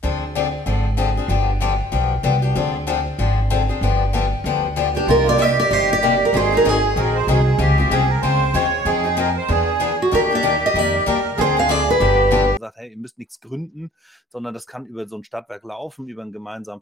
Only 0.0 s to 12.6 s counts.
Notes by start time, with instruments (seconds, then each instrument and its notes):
0.03 upright bass D2, steel-string acoustic guitar D3 F3 C4 D4 G#4
0.35 steel-string acoustic guitar D3 F3 C4 D4 G#4
0.66 upright bass G#1, steel-string acoustic guitar D3 F3 C4 D4 G#4
0.97 steel-string acoustic guitar D3 F3 C4 D4 G#4
1.17 steel-string acoustic guitar C4 D4 G#4
1.28 upright bass G1, steel-string acoustic guitar D3 F3 B3 D4 G4
1.60 steel-string acoustic guitar D3 F3 B3 D4 G4
1.92 upright bass B1, steel-string acoustic guitar D3 F3 B3 D4 G4
2.23 upright bass C2, steel-string acoustic guitar D3 F3 B3 D4 G4
2.42 steel-string acoustic guitar B3 D4 G4
2.55 upright bass D2, steel-string acoustic guitar D3 F3 C4 D4 G#4
2.87 steel-string acoustic guitar D3 F3 C4 D4 G#4
3.19 upright bass G#1, steel-string acoustic guitar D3 F3 C4 D4 G#4
3.50 steel-string acoustic guitar D3 F3 C4 D4 G#4
3.69 steel-string acoustic guitar C4 D4 G#4
3.81 upright bass G1, steel-string acoustic guitar D3 F3 B3 D4 G4
4.13 steel-string acoustic guitar D3 F3 B3 D4 G4
4.44 upright bass D2, steel-string acoustic guitar D3 F3 B3 D4 G4
4.76 steel-string acoustic guitar D3 F3 B3 D4 G4
4.95 steel-string acoustic guitar B3 D4 G4
5.07 upright bass C2, steel-string acoustic guitar C3 G3 A#3 D#4 G4 A#4, accordion F4
5.26 steel-string acoustic guitar A#3 D#4 G4 D5
5.38 steel-string acoustic guitar C3 G3 A#3 D#4 G4 D#5, accordion G4
5.60 steel-string acoustic guitar D5
5.71 upright bass G1, steel-string acoustic guitar C3 G3 A#3 D#4 G4 C5
5.93 steel-string acoustic guitar D5
6.03 steel-string acoustic guitar C3 G3 A#3 D#4 G4
6.25 steel-string acoustic guitar A#4
6.33 upright bass G#1, steel-string acoustic guitar D#3 F#3 C4 D#4 G#4 C5, accordion G#4
6.52 steel-string acoustic guitar C4 D#4 G#4
6.57 steel-string acoustic guitar A#4
6.65 upright bass G#1, steel-string acoustic guitar D#3 F#3 C4 D#4 G#4
6.69 steel-string acoustic guitar G#4
6.96 upright bass A#1, steel-string acoustic guitar D#3 F#3 C4 D#4 G#4, accordion A#4
7.15 accordion C5
7.27 upright bass C2, steel-string acoustic guitar D#3 F#3 C4 D#4 G#4, accordion G#4
7.58 upright bass C#2, steel-string acoustic guitar C#3 G#3 C4 F4 G#4, accordion G4
7.78 steel-string acoustic guitar C4 F4 G#4
7.90 upright bass C2, steel-string acoustic guitar C#3 G#3 C4 F4 G#4, accordion G#4
8.09 accordion A#4
8.21 upright bass C#2, steel-string acoustic guitar C#3 G#3 C4 F4 G#4, accordion C5
8.54 upright bass D#2, steel-string acoustic guitar C#3 G#3 C4 F4 G#4, accordion C#5
8.85 upright bass F2, steel-string acoustic guitar F3 C4 D#4 G#4, accordion G#4
9.04 steel-string acoustic guitar C4 D#4 G#4
9.17 steel-string acoustic guitar F3 C4 D#4 G#4, accordion A#4
9.36 accordion C5
9.48 upright bass E2, steel-string acoustic guitar E3 B3 D4 G#4, accordion G#4
9.80 steel-string acoustic guitar E3 B3 D4 G#4
10.02 steel-string acoustic guitar F#4
10.11 upright bass D#2, steel-string acoustic guitar D#3 G3 A#3 D4 G4 A#4, accordion G4
10.31 steel-string acoustic guitar A#3 D4 G4
10.35 steel-string acoustic guitar D5
10.43 steel-string acoustic guitar D#3 G3 A#3 D4 G4
10.66 steel-string acoustic guitar D#5
10.74 upright bass F2, steel-string acoustic guitar D#3 G3 A#3 D4 G4
10.78 steel-string acoustic guitar D5
11.06 upright bass D#2, steel-string acoustic guitar D#3 G3 A#3 D4 G4, accordion A#4
11.37 upright bass D2, steel-string acoustic guitar D3 F3 C4 D4 G#4, accordion G#4
11.41 steel-string acoustic guitar C5
11.57 steel-string acoustic guitar C4 D4 G#4 F5
11.69 steel-string acoustic guitar D3 F3 C4 D4 G#4 D5
11.90 steel-string acoustic guitar B4
11.99 upright bass G1, steel-string acoustic guitar D3 F3 B3 D4 G4, accordion G4
12.31 steel-string acoustic guitar D3 F3 B3 D4 G4, accordion G4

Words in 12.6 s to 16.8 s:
sagt, hey, ihr müsst nichts gründen, sondern das kann über so ein Stadtwerk laufen, über einen gemeinsamen